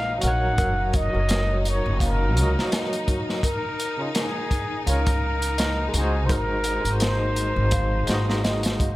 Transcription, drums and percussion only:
0.21 closed hi-hat medium
0.58 kick loud
0.58 closed hi-hat medium
0.93 kick loud
0.93 closed hi-hat medium
1.29 snare loud
1.29 closed hi-hat loud
1.65 closed hi-hat medium
2.00 kick loud
2.00 closed hi-hat medium
2.37 closed hi-hat medium
2.59 snare medium
2.72 snare loud
2.72 closed hi-hat medium
2.93 closed hi-hat soft
3.08 kick loud
3.08 closed hi-hat medium
3.29 snare soft
3.43 kick loud
3.43 closed hi-hat medium
3.80 closed hi-hat medium
4.15 snare loud
4.15 closed hi-hat medium
4.51 kick medium
4.51 closed hi-hat medium
4.87 closed hi-hat medium
5.07 kick loud
5.07 closed hi-hat medium
5.42 closed hi-hat medium
5.58 snare loud
5.58 closed hi-hat medium
5.94 closed hi-hat medium
6.29 kick loud
6.29 closed hi-hat medium
6.64 closed hi-hat medium
6.85 closed hi-hat soft
7.00 snare loud
7.00 closed hi-hat medium
7.36 closed hi-hat medium
7.71 kick loud
7.71 closed hi-hat loud
8.07 snare loud
8.07 closed hi-hat medium
8.30 snare medium
8.44 snare loud
8.44 closed hi-hat medium
8.63 snare loud
8.63 closed hi-hat medium
8.80 kick loud
8.80 closed hi-hat medium

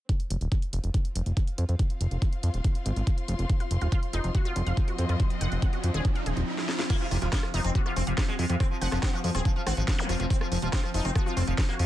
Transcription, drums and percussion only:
0.09 kick loud
0.09 closed hi-hat medium
0.20 closed hi-hat soft
0.30 closed hi-hat loud
0.41 closed hi-hat soft
0.52 kick loud
0.52 closed hi-hat medium
0.62 closed hi-hat soft
0.73 closed hi-hat medium
0.84 closed hi-hat soft
0.94 kick loud
0.94 closed hi-hat medium
1.05 closed hi-hat soft
1.16 closed hi-hat loud
1.26 closed hi-hat soft
1.37 kick loud
1.37 closed hi-hat medium
1.47 closed hi-hat soft
1.58 closed hi-hat medium
1.69 closed hi-hat soft
1.79 kick loud
1.79 closed hi-hat medium
1.90 closed hi-hat soft
2.01 closed hi-hat medium
2.11 closed hi-hat soft
2.22 kick loud
2.22 closed hi-hat medium
2.33 closed hi-hat soft
2.43 closed hi-hat loud
2.54 closed hi-hat soft
2.64 kick loud
2.64 closed hi-hat medium
2.75 closed hi-hat soft
2.86 closed hi-hat medium
2.96 closed hi-hat soft
3.07 kick loud
3.07 closed hi-hat medium
3.18 closed hi-hat soft
3.28 closed hi-hat medium
3.39 closed hi-hat soft
3.50 kick loud
3.50 closed hi-hat medium
3.60 closed hi-hat soft
3.71 closed hi-hat medium
3.81 closed hi-hat soft
3.92 kick loud
3.92 closed hi-hat medium
4.03 closed hi-hat soft
4.13 closed hi-hat medium
4.24 closed hi-hat soft
4.35 kick loud
4.35 closed hi-hat medium
4.45 closed hi-hat soft
4.56 closed hi-hat medium
4.67 closed hi-hat soft
4.77 kick loud
4.77 closed hi-hat medium
4.88 closed hi-hat soft
4.98 closed hi-hat medium
5.09 closed hi-hat soft
5.20 kick loud
5.20 closed hi-hat medium
5.30 closed hi-hat soft
5.41 closed hi-hat medium
5.52 closed hi-hat soft
5.62 kick loud
5.62 closed hi-hat medium
5.73 closed hi-hat soft
5.84 closed hi-hat medium
5.94 closed hi-hat soft
6.05 kick loud
6.05 closed hi-hat medium
6.15 closed hi-hat soft
6.26 closed hi-hat medium
6.37 closed hi-hat soft
6.58 snare medium
6.69 snare medium
6.79 snare medium
6.90 kick loud
6.90 closed hi-hat medium
6.90 crash loud
7.11 cross-stick soft
7.11 open hi-hat loud
7.22 closed hi-hat medium
7.33 kick loud
7.33 snare loud
7.33 closed hi-hat medium
7.43 cross-stick medium
7.54 open hi-hat medium
7.64 closed hi-hat medium
7.75 kick loud
7.75 closed hi-hat medium
7.86 cross-stick soft
7.96 open hi-hat loud
8.07 closed hi-hat medium
8.18 kick loud
8.18 cross-stick medium
8.18 snare loud
8.18 closed hi-hat medium
8.39 open hi-hat medium
8.50 closed hi-hat medium
8.60 kick loud
8.60 cross-stick soft
8.60 closed hi-hat medium
8.81 open hi-hat loud
8.92 cross-stick medium
8.92 snare soft
8.92 closed hi-hat medium
9.03 kick loud
9.03 snare loud
9.03 closed hi-hat medium
9.24 open hi-hat medium
9.35 cross-stick soft
9.35 closed hi-hat medium
9.45 kick loud
9.45 closed hi-hat medium
9.67 cross-stick medium
9.67 open hi-hat loud
9.77 closed hi-hat medium
9.88 kick loud
9.88 snare loud
9.88 closed hi-hat medium
10.09 cross-stick soft
10.09 open hi-hat medium
10.20 closed hi-hat medium
10.30 kick loud
10.30 closed hi-hat medium
10.41 cross-stick medium
10.52 open hi-hat loud
10.62 closed hi-hat medium
10.73 kick loud
10.73 snare loud
10.73 closed hi-hat medium
10.84 cross-stick soft
10.94 open hi-hat loud
11.05 closed hi-hat medium
11.15 kick loud
11.15 cross-stick medium
11.15 closed hi-hat medium
11.37 open hi-hat loud
11.47 closed hi-hat medium
11.58 kick loud
11.58 cross-stick soft
11.58 snare loud
11.58 closed hi-hat medium
11.79 open hi-hat medium

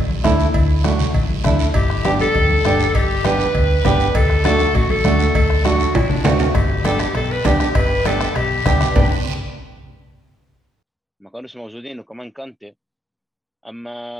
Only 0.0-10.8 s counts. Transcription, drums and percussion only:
0.10 high conga medium
0.24 bombo low medium
0.24 bombo rim medium
0.24 high conga medium
0.24 low timbale medium
0.24 short guiro medium
0.40 short guiro medium
0.54 bombo low medium
0.54 cowbell medium
0.54 high conga soft
0.54 long guiro medium
0.84 bombo rim medium
0.84 high conga medium
0.84 short guiro medium
0.99 low conga medium
0.99 short guiro medium
1.14 bombo low medium
1.14 cowbell medium
1.14 high conga soft
1.14 long guiro medium
1.30 high conga medium
1.44 bombo low medium
1.44 bombo rim medium
1.44 high conga medium
1.44 low conga medium
1.44 short guiro medium
1.59 short guiro medium
1.74 bombo low medium
1.74 cowbell loud
1.74 high conga soft
1.74 long guiro medium
1.90 bombo rim medium
2.05 bombo rim medium
2.05 high conga loud
2.05 short guiro medium
2.20 high conga medium
2.20 short guiro medium
2.35 bombo low medium
2.35 cowbell medium
2.35 high conga soft
2.35 long guiro medium
2.50 high conga medium
2.65 bombo rim medium
2.65 high conga medium
2.65 short guiro medium
2.80 short guiro medium
2.95 bombo low medium
2.95 cowbell medium
2.95 high conga soft
2.95 long guiro medium
3.25 bombo rim medium
3.25 high conga medium
3.25 short guiro medium
3.40 short guiro medium
3.55 bombo low medium
3.55 cowbell medium
3.55 high conga soft
3.55 long guiro medium
3.85 bombo low medium
3.85 bombo rim medium
3.85 high conga medium
3.85 low conga loud
3.85 low timbale medium
3.85 short guiro medium
4.00 short guiro medium
4.15 bombo low medium
4.15 cowbell loud
4.15 high conga soft
4.15 long guiro medium
4.30 bombo rim medium
4.44 bombo rim medium
4.44 high conga medium
4.44 short guiro medium
4.59 short guiro medium
4.74 bombo low medium
4.74 cowbell medium
4.74 high conga soft
4.74 long guiro medium
4.90 high conga medium
5.04 bombo rim medium
5.04 high conga medium
5.04 short guiro medium
5.19 short guiro medium
5.35 bombo low medium
5.35 cowbell loud
5.35 high conga soft
5.35 long guiro medium
5.50 bombo rim medium
5.65 bombo rim medium
5.65 high conga medium
5.65 short guiro medium
5.80 short guiro medium
5.94 bombo low medium
5.94 cowbell medium
5.94 low conga medium
5.94 high timbale loud
5.94 long guiro medium
6.10 low conga loud
6.25 bombo rim medium
6.25 low conga loud
6.25 low timbale loud
6.25 short guiro medium
6.39 low conga medium
6.39 low timbale medium
6.39 short guiro medium
6.54 bombo low medium
6.54 bombo rim medium
6.54 cowbell loud
6.54 high conga soft
6.54 long guiro medium
6.85 bombo rim medium
6.85 cowbell medium
6.85 high conga medium
6.85 short guiro medium
6.99 bombo rim medium
6.99 short guiro medium
7.15 bombo rim medium
7.15 cowbell medium
7.15 high conga soft
7.15 long guiro medium
7.45 bombo low medium
7.45 bombo rim medium
7.45 cowbell medium
7.45 high conga loud
7.45 low timbale medium
7.45 short guiro medium
7.60 bombo rim medium
7.60 short guiro medium
7.75 bombo low medium
7.75 bombo rim medium
7.75 cowbell loud
7.75 high conga soft
7.75 long guiro medium
8.05 bombo rim medium
8.05 cowbell medium
8.05 high conga medium
8.05 short guiro medium
8.21 bombo rim medium
8.21 short guiro medium
8.36 bombo rim medium
8.36 cowbell medium
8.36 high conga soft
8.36 long guiro medium
8.66 bombo low medium
8.66 bombo rim medium
8.66 cowbell medium
8.66 high conga medium
8.66 low conga medium
8.66 short guiro medium
8.81 bombo rim medium
8.81 low conga medium
8.81 short guiro medium
8.96 bombo low loud
8.96 low conga loud
8.96 low timbale medium
8.96 long guiro loud

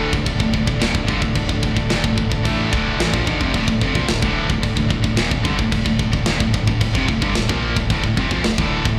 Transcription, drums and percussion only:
0.13 kick loud
0.26 kick medium
0.26 crash medium
0.40 kick medium
0.54 kick medium
0.67 kick medium
0.82 snare loud
0.82 crash medium
0.95 kick medium
1.08 kick medium
1.22 kick medium
1.35 kick medium
1.35 crash medium
1.49 kick medium
1.63 kick medium
1.77 kick medium
1.90 snare loud
1.90 crash medium
2.04 kick loud
2.18 kick medium
2.32 kick medium
2.45 kick loud
2.45 crash medium
2.73 kick loud
3.00 snare loud
3.00 crash medium
3.14 kick loud
3.27 kick medium
3.41 kick medium
3.54 kick medium
3.54 crash medium
3.68 kick medium
3.81 kick medium
3.95 kick medium
4.08 snare loud
4.08 crash medium
4.22 kick loud
4.50 kick loud
4.63 kick medium
4.63 crash medium
4.77 kick medium
4.90 kick medium
5.04 kick medium
5.17 snare loud
5.17 crash medium
5.31 kick medium
5.45 kick medium
5.59 kick loud
5.72 kick loud
5.72 crash medium
5.86 kick loud
5.99 kick medium
6.13 kick medium
6.26 snare loud
6.26 crash medium
6.40 kick loud
6.54 kick medium
6.67 kick medium
6.81 kick medium
6.81 crash medium
6.95 kick loud
7.08 kick medium
7.22 kick loud
7.35 snare loud
7.35 crash medium
7.49 kick loud
7.76 kick loud
7.90 kick loud
7.90 crash medium
8.04 kick medium
8.17 kick medium
8.31 kick medium
8.44 snare loud
8.44 crash medium
8.58 kick loud
8.85 kick loud

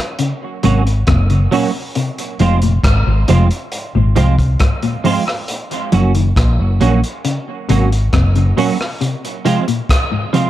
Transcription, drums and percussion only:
0.19 closed hi-hat medium
0.63 closed hi-hat medium
0.87 closed hi-hat medium
1.07 kick loud
1.07 cross-stick loud
1.07 closed hi-hat medium
1.30 closed hi-hat soft
1.52 open hi-hat medium
1.95 closed hi-hat medium
2.18 closed hi-hat medium
2.39 closed hi-hat medium
2.62 closed hi-hat medium
2.84 kick loud
2.84 cross-stick loud
2.84 closed hi-hat medium
3.28 closed hi-hat medium
3.51 closed hi-hat medium
3.72 closed hi-hat medium
4.16 closed hi-hat medium
4.39 kick medium
4.39 closed hi-hat medium
4.60 kick loud
4.60 cross-stick loud
4.60 closed hi-hat medium
4.82 closed hi-hat soft
5.05 open hi-hat medium
5.28 cross-stick medium
5.48 closed hi-hat medium
5.71 closed hi-hat medium
5.92 closed hi-hat medium
6.15 closed hi-hat medium
6.36 kick loud
6.36 cross-stick loud
6.36 closed hi-hat medium
6.81 closed hi-hat medium
7.04 closed hi-hat medium
7.25 closed hi-hat medium
7.69 closed hi-hat medium
7.92 closed hi-hat medium
8.13 kick loud
8.13 cross-stick loud
8.13 closed hi-hat medium
8.35 closed hi-hat soft
8.58 open hi-hat medium
8.81 cross-stick medium
9.01 closed hi-hat medium
9.25 closed hi-hat medium
9.46 closed hi-hat medium
9.68 closed hi-hat medium
9.89 kick loud
9.89 cross-stick loud
9.89 closed hi-hat medium
10.34 closed hi-hat medium

